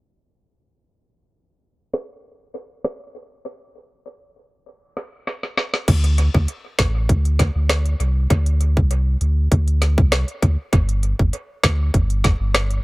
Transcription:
1.94 snare
2.85 cross-stick, snare
4.97 snare
5.27 snare
5.43 snare
5.57 snare
5.74 snare
5.88 D2, kick, closed hi-hat, crash
6.04 closed hi-hat
6.18 closed hi-hat
6.34 D2, kick
6.48 closed hi-hat
6.79 A1, kick, snare, closed hi-hat
7.09 D2, kick, closed hi-hat
7.25 closed hi-hat
7.39 kick, snare, closed hi-hat
7.56 D2
7.69 cross-stick, snare, closed hi-hat
7.86 closed hi-hat
8.00 C2, closed hi-hat
8.30 D2, kick, closed hi-hat
8.46 closed hi-hat
8.61 closed hi-hat
8.77 C2, kick
8.91 closed hi-hat
9.21 D2, closed hi-hat
9.52 D2, kick, closed hi-hat
9.68 closed hi-hat
9.82 snare, closed hi-hat
9.98 C2, kick
10.12 cross-stick, snare, closed hi-hat
10.28 closed hi-hat
10.43 D2, kick, closed hi-hat
10.73 G1, kick, closed hi-hat
10.89 closed hi-hat
11.03 closed hi-hat
11.19 G1, kick
11.33 closed hi-hat
11.64 D2, kick, snare, closed hi-hat
11.94 G1, kick, closed hi-hat
12.10 closed hi-hat
12.24 kick, snare, closed hi-hat
12.40 G1
12.55 cross-stick, snare, closed hi-hat
12.71 closed hi-hat

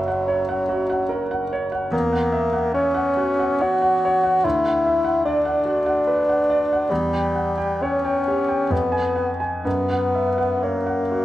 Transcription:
Already playing: F#1 F#3 E5 F#5
0.08 F#5
0.28 C#5
0.49 F#5
0.69 F#4
0.90 F#5
1.09 A#4
1.31 F#5
1.53 C#5
1.72 F#5
1.91 E2 A#3
2.13 F#5
2.32 E5
2.53 F#5
2.74 C#4 C#5
2.95 F#5
3.17 F#4
3.39 F#5
3.61 F#4 C#5
3.82 F#5
4.05 C#5
4.23 F#5
4.44 D2 E4
4.65 F#5
4.86 E5
5.05 F#5
5.25 D4 D5
5.45 F#5
5.65 F#4
5.86 F#5
6.07 B4
6.29 F#5
6.50 D5
6.73 F#5
6.91 E2 G3
7.13 G5
7.35 F#5
7.58 G5
7.83 C#4 C#5
8.05 G5
8.28 G4
8.48 G5
8.70 F2 B3
8.92 G#5
9.16 F#5
9.40 G#5
9.65 F#2 B3
9.90 F#5
10.15 E5
10.38 F#5
10.63 A#3 C#5
10.87 F#5
11.12 F#4

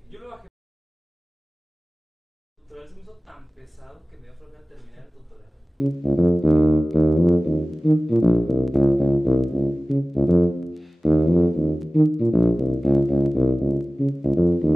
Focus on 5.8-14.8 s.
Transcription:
6.04 C#2
6.17 F2
6.43 D#2
6.94 D#2
7.20 F2
7.45 D#2
7.71 D#3
7.84 D#3
8.10 A#2
8.22 A#1
8.48 C2
8.74 C#2
8.99 C#2
9.25 C2
9.51 C#2
9.77 C#3
9.89 C#3
10.15 C#2
10.28 F2
11.04 D#2
11.30 F2
11.55 D#2
11.81 D#3
11.94 D#3
12.20 A#2
12.33 A#1
12.58 C2
12.84 C#2
13.09 C#2
13.35 C2
13.60 C#2
13.86 C#3
13.99 C#3
14.24 C#2
14.37 F2
14.63 D#2

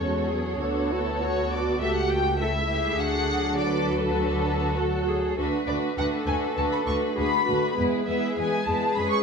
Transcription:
Already playing: A4 C#5
0.00 E2 G#3 C#4 F#4 C#5
0.30 F#3 G#4
0.61 D2 B3 D4 F#4 A4
0.91 E4 F#4 A4
1.21 F#4 A4 C#5
1.51 D5
1.80 C#2 A3 F#4 G4 A4 E5
1.95 F#5
2.10 G5
2.40 E4 A4 E5
2.69 G4 G#4
2.99 D2 A3 D4 F#4 A4 F#5
3.30 F#3
3.58 F#4 A4 B4 D5
4.03 A4
4.18 D4 F#4 A4
4.48 F#4
4.78 F#3 F#4 A4
5.07 G#4
5.37 D2 A3 D4 F#4 A4 B4
5.67 D2 A3 D4 F#4 B4 D5
5.97 D2 A3 D4 F#4 A4 B4 F#5
6.27 D2 A3 D4 F#4 B4 G#5
6.56 D2 A3 D4 F#4 B4 A5
6.72 B5
6.86 D2 A3 D4 F#4 B4 C#6
7.15 D2 A3 D4 F#4 G#4 B4 B5
7.45 D2 A3 D4 F#4 B4
7.76 E2 G#3 B3 E4 G#4 B4
8.07 E2 G#3 B3 E4 B4 E5
8.37 E2 G#3 B3 E4 B4 G#5
8.66 E2 G#3 B3 E4 B4 A5
8.95 F2 G#3 C#4 G#4 B4 B5
9.10 C#6

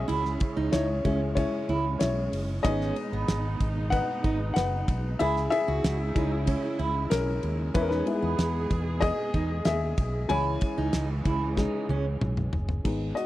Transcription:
Already playing: G#3 B3 C#4 E4 F#4 G#4 D#5 E5
0.08 C#2 C#3 E4, ride
0.25 snare
0.40 kick, ride
0.57 C#2 D#4
0.72 C#2 E4 C#5, snare, ride
1.05 C#2 G#3 C#4 E4, kick, ride
1.35 C#4 E4 C#5, kick, ride
1.69 C#2 E4, ride
1.99 B1 E4 C#5, snare, ride
2.32 F#1, open hi-hat, ride
2.63 G#1 B2 G#3 B3 C#4 D#4 G#4 D#5, kick, hi-hat pedal, ride
2.81 snare
2.96 ride
3.13 G#1 B3
3.28 G#1, snare, ride
3.60 G#1, kick, ride
3.90 B4 F#5, kick, ride
4.24 G#1 D#4, kick, ride
4.54 F#1 B4 F#5, snare, ride
4.88 B1, kick, ride
5.19 C#2 C#3 G#3 E4 G#4 E5, ride
5.36 snare
5.50 G#4 E5, ride
5.68 C#2 F#4
5.84 C#2, snare, ride
6.15 C#2 G#3 C#4 D#4 E4, kick, ride
6.47 C#4, kick, ride
6.79 C#2 E4, ride
7.10 B1 C#4 A#4, snare, ride
7.43 D#2, ride
7.74 E2 B2 C#4 E4 G#4 B4, kick, ride
7.81 A#4
7.89 D#4 B4, snare
8.06 G#3 B3 E4, ride
8.22 E2 B3
8.39 E2, snare, ride
8.70 E2, kick, ride
9.01 G#4 D#5, kick, ride
9.34 E2 D#4, kick, ride
9.65 D#2 G#4 E5, snare, ride
9.97 B1, kick, ride
10.28 C#2 C#3 E3 G#3 C#4 E4 C#5 G#5, ride
10.61 kick, ride
10.78 C#2 D#4
10.93 C#2, snare, ride
11.25 C#2 E4, kick, ride
11.56 G#3 C#4 D#4 G#4, kick, snare
11.89 C#2 C#4, high tom
12.21 B1, mid tom
12.37 mid tom
12.53 F#1, floor tom
12.69 floor tom
12.84 G#1 G#3 B3 D#4, kick, crash
13.15 F#4 D#5, closed hi-hat

